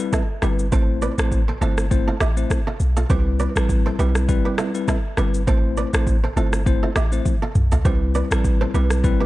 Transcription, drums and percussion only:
0.13 kick medium
0.13 cross-stick medium
0.13 shaker medium
0.42 cross-stick medium
0.42 shaker medium
0.59 shaker medium
0.72 kick loud
0.72 shaker medium
1.02 shaker medium
1.18 cross-stick loud
1.18 shaker medium
1.32 kick medium
1.32 shaker medium
1.62 shaker soft
1.78 cross-stick medium
1.78 shaker medium
1.91 kick loud
1.91 shaker medium
2.20 cross-stick loud
2.20 shaker medium
2.37 shaker medium
2.50 kick medium
2.50 cross-stick medium
2.50 shaker medium
2.80 shaker soft
2.97 shaker medium
3.10 kick loud
3.10 shaker medium
3.40 shaker medium
3.56 cross-stick loud
3.56 shaker medium
3.69 kick medium
3.69 shaker medium
3.99 shaker soft
4.15 cross-stick medium
4.15 shaker medium
4.29 kick loud
4.29 shaker medium
4.58 cross-stick loud
4.58 shaker medium
4.75 shaker medium
4.88 kick medium
4.88 cross-stick medium
4.88 shaker medium
5.17 cross-stick medium
5.17 shaker soft
5.34 shaker medium
5.47 kick loud
5.47 shaker medium
5.77 shaker medium
5.94 cross-stick loud
5.94 shaker medium
6.07 kick medium
6.07 shaker medium
6.37 shaker soft
6.53 cross-stick medium
6.53 shaker medium
6.66 kick loud
6.66 shaker medium
6.96 cross-stick loud
6.96 shaker medium
7.12 shaker medium
7.26 kick medium
7.26 high tom medium
7.26 shaker medium
7.55 mid tom medium
7.55 shaker soft
7.72 floor tom loud
7.72 shaker medium
7.85 kick loud
7.85 shaker medium
8.15 shaker medium
8.31 cross-stick loud
8.31 shaker medium
8.44 kick medium
8.44 shaker medium
8.74 shaker soft
8.90 cross-stick medium
8.90 shaker medium
9.04 kick loud
9.04 shaker medium

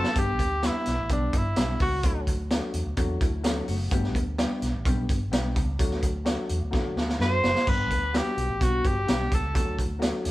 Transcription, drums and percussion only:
0.04 snare medium
0.15 kick loud
0.15 closed hi-hat medium
0.39 kick medium
0.39 closed hi-hat medium
0.63 snare medium
0.63 closed hi-hat medium
0.86 snare soft
0.86 closed hi-hat medium
1.09 kick loud
1.09 closed hi-hat medium
1.33 kick loud
1.33 closed hi-hat medium
1.56 snare loud
1.56 closed hi-hat medium
1.80 kick loud
1.80 open hi-hat soft
2.03 kick loud
2.03 closed hi-hat medium
2.27 kick medium
2.27 closed hi-hat medium
2.51 snare loud
2.51 closed hi-hat medium
2.74 closed hi-hat medium
2.97 kick loud
2.97 closed hi-hat medium
3.21 kick loud
3.21 closed hi-hat medium
3.44 snare loud
3.44 closed hi-hat medium
3.68 open hi-hat medium
3.91 kick loud
3.91 closed hi-hat medium
4.04 snare soft
4.15 kick medium
4.15 closed hi-hat medium
4.38 snare loud
4.38 closed hi-hat medium
4.62 snare soft
4.62 closed hi-hat medium
4.85 kick loud
4.85 closed hi-hat medium
5.09 kick medium
5.09 closed hi-hat medium
5.33 snare loud
5.33 closed hi-hat medium
5.56 kick loud
5.56 closed hi-hat medium
5.79 kick loud
5.79 closed hi-hat medium
5.91 snare soft
6.03 kick medium
6.03 closed hi-hat medium
6.26 snare loud
6.26 closed hi-hat medium
6.49 closed hi-hat medium
6.73 kick medium
6.73 snare medium
6.97 snare medium
7.09 snare medium
7.21 snare medium
7.44 snare loud
7.55 snare medium
7.67 kick loud
7.67 splash medium
7.91 kick medium
7.91 closed hi-hat medium
8.14 snare loud
8.14 closed hi-hat medium
8.38 closed hi-hat medium
8.61 kick medium
8.61 closed hi-hat medium
8.85 kick loud
8.85 closed hi-hat medium
9.08 snare loud
9.08 closed hi-hat medium
9.32 kick loud
9.32 closed hi-hat medium
9.55 kick loud
9.55 closed hi-hat medium
9.79 kick medium
9.79 closed hi-hat medium
10.02 snare loud
10.02 closed hi-hat medium
10.25 snare soft
10.25 closed hi-hat medium

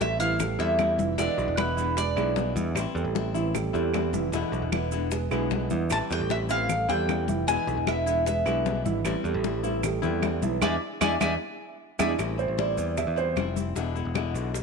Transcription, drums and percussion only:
0.01 high bongo medium
0.01 high conga loud
0.01 maracas soft
0.20 high bongo soft
0.20 high conga soft
0.20 maracas medium
0.40 high bongo medium
0.40 high conga soft
0.40 low conga medium
0.40 claves medium
0.40 maracas medium
0.59 high bongo soft
0.59 maracas soft
0.79 high bongo medium
0.79 low bongo medium
0.79 high conga medium
0.79 claves medium
0.79 maracas soft
0.99 high conga medium
0.99 maracas medium
1.18 high bongo medium
1.18 maracas medium
1.38 high bongo soft
1.38 high conga soft
1.38 maracas soft
1.57 high bongo medium
1.57 high conga loud
1.57 claves medium
1.57 maracas soft
1.77 high bongo soft
1.77 high conga soft
1.77 maracas medium
1.97 high bongo medium
1.97 high conga soft
1.97 maracas medium
2.17 high conga soft
2.17 claves medium
2.17 maracas soft
2.36 high bongo medium
2.36 low bongo medium
2.36 high conga medium
2.36 maracas soft
2.56 high bongo soft
2.56 high conga medium
2.56 maracas medium
2.76 high bongo medium
2.76 claves medium
2.76 maracas medium
2.96 high bongo soft
2.96 high conga soft
2.96 maracas soft
3.15 high bongo medium
3.15 high conga loud
3.15 maracas soft
3.35 high bongo soft
3.35 high conga soft
3.35 maracas medium
3.55 high bongo medium
3.55 high conga soft
3.55 low conga medium
3.55 claves medium
3.55 maracas medium
3.75 high bongo soft
3.75 high conga soft
3.75 maracas soft
3.94 high bongo medium
3.94 low bongo medium
3.94 high conga medium
3.94 claves medium
3.94 maracas soft
4.14 high conga medium
4.14 maracas medium
4.33 high bongo medium
4.33 maracas medium
4.53 high bongo soft
4.53 high conga soft
4.53 maracas soft
4.72 high bongo medium
4.72 high conga loud
4.72 claves medium
4.72 maracas soft
4.92 high bongo soft
4.92 high conga soft
4.92 maracas medium
5.11 high bongo medium
5.11 high conga soft
5.11 maracas medium
5.31 high conga soft
5.31 claves medium
5.31 maracas soft
5.51 high bongo medium
5.51 low bongo medium
5.51 high conga medium
5.51 maracas soft
5.70 high bongo soft
5.70 high conga medium
5.70 maracas medium
5.90 high bongo medium
5.90 high conga soft
5.90 claves medium
5.90 maracas medium
6.10 high bongo soft
6.10 high conga soft
6.10 maracas soft
6.30 high bongo medium
6.30 high conga loud
6.30 maracas soft
6.49 high bongo soft
6.49 high conga soft
6.49 maracas medium
6.69 high bongo medium
6.69 high conga soft
6.69 low conga medium
6.69 claves medium
6.69 maracas medium
6.89 high bongo soft
6.89 high conga soft
6.89 low conga medium
6.89 maracas soft
7.09 high bongo medium
7.09 low bongo medium
7.09 high conga medium
7.09 claves medium
7.09 maracas soft
7.28 high conga loud
7.28 maracas medium
7.48 high bongo medium
7.48 high conga soft
7.48 maracas medium
7.67 high bongo soft
7.67 high conga soft
7.67 maracas soft
7.87 high bongo medium
7.87 high conga loud
7.87 claves medium
7.87 maracas soft
8.07 high bongo soft
8.07 high conga soft
8.07 maracas medium
8.26 high bongo medium
8.26 high conga soft
8.26 maracas medium
8.46 high conga soft
8.46 claves medium
8.46 maracas soft
8.66 high bongo medium
8.66 low bongo medium
8.66 high conga medium
8.66 maracas soft
8.86 high bongo soft
8.86 high conga medium
8.86 maracas medium
9.05 high bongo medium
9.05 high conga soft
9.05 claves medium
9.05 maracas medium
9.25 high bongo soft
9.25 high conga soft
9.25 maracas soft
9.44 high bongo medium
9.44 high conga medium
9.44 maracas soft
9.64 high bongo soft
9.64 high conga soft
9.64 maracas medium
9.83 high bongo medium
9.83 high conga soft
9.83 low conga medium
9.83 claves medium
9.83 maracas medium
10.03 high bongo soft
10.03 high conga soft
10.03 low conga medium
10.03 maracas soft
10.23 high bongo medium
10.23 low bongo medium
10.23 high conga medium
10.23 claves medium
10.23 maracas soft
10.43 high conga medium
10.43 maracas medium
10.62 low bongo loud
10.62 high conga loud
10.62 claves loud
10.62 maracas medium
11.01 low bongo loud
11.01 high conga loud
11.01 claves loud
11.01 maracas loud
11.21 low bongo loud
11.21 high conga loud
11.21 claves loud
11.21 maracas loud
11.99 low bongo loud
11.99 high conga loud
11.99 claves loud
11.99 maracas loud
12.19 high bongo medium
12.19 high conga soft
12.19 claves medium
12.19 maracas medium
12.39 high bongo soft
12.39 high conga soft
12.39 maracas soft
12.58 high bongo medium
12.58 high conga loud
12.58 maracas soft
12.78 high bongo soft
12.78 high conga soft
12.78 maracas medium
12.97 high bongo medium
12.97 high conga soft
12.97 low conga medium
12.97 claves medium
12.97 maracas medium
13.17 high bongo soft
13.17 high conga soft
13.17 maracas soft
13.37 high bongo medium
13.37 low bongo medium
13.37 high conga medium
13.37 claves medium
13.37 maracas soft
13.57 high conga medium
13.57 maracas medium
13.76 high bongo medium
13.76 high conga soft
13.76 maracas medium
13.96 high bongo soft
13.96 high conga soft
13.96 maracas soft
14.15 high bongo medium
14.15 high conga loud
14.15 claves medium
14.15 maracas soft
14.35 high bongo soft
14.35 high conga soft
14.35 maracas medium
14.54 high bongo medium
14.54 high conga soft
14.54 maracas medium

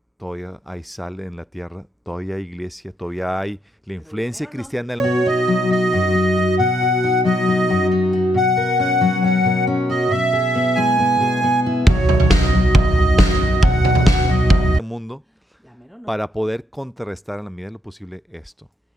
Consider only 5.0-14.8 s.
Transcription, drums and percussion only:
11.87 kick medium
11.87 floor tom medium
12.09 floor tom medium
12.20 floor tom medium
12.30 kick medium
12.30 snare medium
12.75 kick medium
12.75 floor tom medium
13.18 kick medium
13.18 snare medium
13.63 kick medium
13.63 floor tom medium
13.85 floor tom medium
13.95 floor tom medium
14.06 kick medium
14.06 snare medium
14.50 kick medium
14.50 floor tom medium

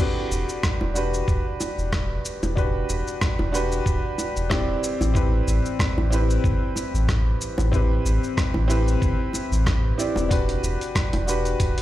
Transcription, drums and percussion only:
0.32 cabasa medium
0.49 cabasa soft
0.63 kick loud
0.63 cross-stick loud
0.63 cabasa soft
0.81 high bongo medium
0.96 cabasa medium
1.14 cabasa soft
1.28 kick loud
1.28 cabasa soft
1.60 high bongo medium
1.60 cabasa medium
1.79 cabasa soft
1.92 kick loud
1.92 cross-stick loud
1.92 cabasa soft
2.25 cabasa medium
2.43 high bongo medium
2.43 cabasa soft
2.57 kick loud
2.57 cabasa soft
2.89 cabasa medium
3.07 cabasa soft
3.21 kick loud
3.21 cross-stick loud
3.21 cabasa soft
3.39 high bongo medium
3.54 cabasa medium
3.72 cabasa soft
3.86 kick loud
3.86 cabasa soft
4.18 high bongo medium
4.18 cabasa medium
4.37 cabasa soft
4.50 kick loud
4.50 cross-stick loud
4.50 cabasa soft
4.84 cabasa medium
5.01 high bongo medium
5.01 cabasa soft
5.15 kick loud
5.15 cabasa soft
5.48 cabasa medium
5.66 cabasa soft
5.79 kick loud
5.79 cross-stick loud
5.79 cabasa soft
5.98 high bongo medium
6.13 cabasa medium
6.30 cabasa soft
6.44 kick loud
6.44 cabasa soft
6.76 high bongo medium
6.76 cabasa medium
6.95 cabasa soft
7.08 kick loud
7.08 cross-stick medium
7.08 cabasa soft
7.41 cabasa medium
7.58 high bongo medium
7.58 cabasa soft
7.73 kick loud
7.73 cabasa soft
8.06 cabasa medium
8.23 cabasa soft
8.37 kick loud
8.37 cross-stick medium
8.37 cabasa soft
8.54 high bongo medium
8.70 cabasa medium
8.88 cabasa soft
9.02 kick loud
9.02 cabasa soft
9.33 high bongo medium
9.33 cabasa medium
9.52 cabasa soft
9.66 kick loud
9.66 cross-stick medium
9.66 cabasa soft
9.99 cabasa medium
10.16 high bongo medium
10.16 cabasa soft
10.31 kick loud
10.31 closed hi-hat medium
10.31 cabasa soft
10.49 closed hi-hat soft
10.64 cabasa medium
10.81 closed hi-hat soft
10.81 cabasa soft
10.95 kick loud
10.95 cross-stick loud
10.95 closed hi-hat medium
10.95 cabasa soft
11.13 closed hi-hat soft
11.13 high bongo medium
11.28 cabasa medium
11.45 closed hi-hat soft
11.45 cabasa soft
11.60 kick loud
11.60 closed hi-hat medium
11.60 cabasa soft
11.78 closed hi-hat soft

